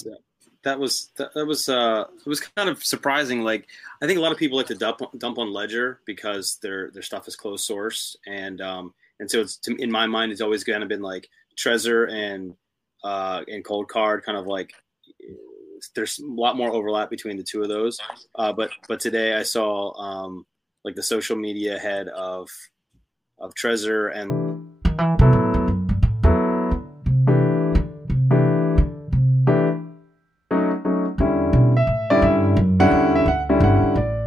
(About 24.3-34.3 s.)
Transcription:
Already playing: E3 A3 D4 G4
24.85 D#3
24.98 E3
25.19 C3 F#3 B3 E4 A4
25.33 A2
25.54 E2
25.68 F#2
25.89 G2
26.03 A2
26.23 E2 F#3 B3 E4 A4
26.71 D3
27.06 C3
27.27 E3 A3 D4 G4
27.75 D3
28.10 C3
28.31 E3 A3 D4 G4
28.78 D3
29.12 C3
29.47 E3 A3 D4 G4
30.51 F#3 A3 C#4 D#4
30.85 F#3 A3 C#4 D#4
31.18 E2 D3 G3 C#4 E4
31.53 B2
31.77 E5
31.87 A2
32.10 D3 G3 C#4 E4 D5
32.22 G2 E5
32.57 F#2
32.80 D3 G3 C#4 E4 F#5
32.91 E2
33.15 E5
33.26 D2 F#5
33.49 D3 G3 C#4 E4
33.60 G1 F#5
33.83 muted upright bass stroke
33.95 A1 D5

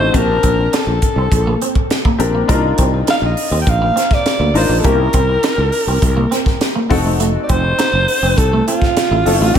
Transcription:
Already playing: C4 D#4 F#4 A4 C5
0.00 A1
0.13 A#1 A#3 C4 C#4 G4 A#4 A5, kick, closed hi-hat
0.20 D4
0.43 A#1 C4, kick, closed hi-hat
0.58 muted clean electric guitar stroke
0.73 D4 A4, snare, closed hi-hat
0.87 A#1, muted clean electric guitar stroke
1.02 kick, closed hi-hat
1.16 C2 C4
1.32 A#1, muted clean electric guitar stroke, kick, closed hi-hat
1.47 A#3
1.62 C4, closed hi-hat
1.75 kick
1.90 snare, closed hi-hat
2.05 A#3, kick
2.18 A#1 C4 D4 G4 A#4, muted clean electric guitar stroke, closed hi-hat
2.35 A#3
2.48 C2 A#3 D4 D#4 F4 A#4, kick, closed hi-hat
2.78 C2 C4, kick, closed hi-hat
2.94 muted clean electric guitar stroke
3.07 D#4 F5, snare, closed hi-hat
3.22 A#1 D#5, muted clean electric guitar stroke
3.37 open hi-hat
3.51 D#2 C4
3.62 G5
3.67 A#1 F5, muted clean electric guitar stroke, kick, closed hi-hat
3.82 A#3
3.96 C4, snare, closed hi-hat
4.11 D5, kick, snare
4.26 snare, closed hi-hat
4.39 D2 A#3
4.54 A1 D4 D#4 F4 A#4 C5, muted clean electric guitar stroke, open hi-hat
4.69 A#1 A#3
4.79 A4
4.83 C2 A#3 C#4 E4 G4 A#4, kick, closed hi-hat
5.13 C2 C4, kick, closed hi-hat
5.29 muted clean electric guitar stroke
5.43 D#4, snare, closed hi-hat
5.58 C#2, muted clean electric guitar stroke
5.72 open hi-hat
5.87 C2 C4
6.02 C2, muted clean electric guitar stroke, kick, closed hi-hat
6.17 A#3
6.31 C4, snare, closed hi-hat
6.46 kick, snare
6.61 snare, closed hi-hat
6.76 A#3
6.89 F1 C4 D#4 F#4 A4, muted clean electric guitar stroke, kick, snare, open hi-hat
7.05 A3
7.20 A3, closed hi-hat
7.43 D5
7.49 F1 C4 C5, kick, closed hi-hat
7.64 muted clean electric guitar stroke
7.79 D#4, snare, closed hi-hat
7.93 F#1, muted clean electric guitar stroke
8.08 open hi-hat
8.23 F1 C4
8.37 C2 A4, muted clean electric guitar stroke, kick, closed hi-hat
8.53 A3
8.67 C4 F4, closed hi-hat
8.82 kick, snare
8.97 snare, closed hi-hat
9.11 A1 A3
9.25 F#1 C4 D#4 F#4 A4, muted clean electric guitar stroke, open hi-hat
9.41 A1 A3
9.55 A#1 C4 D4 G4, kick, closed hi-hat

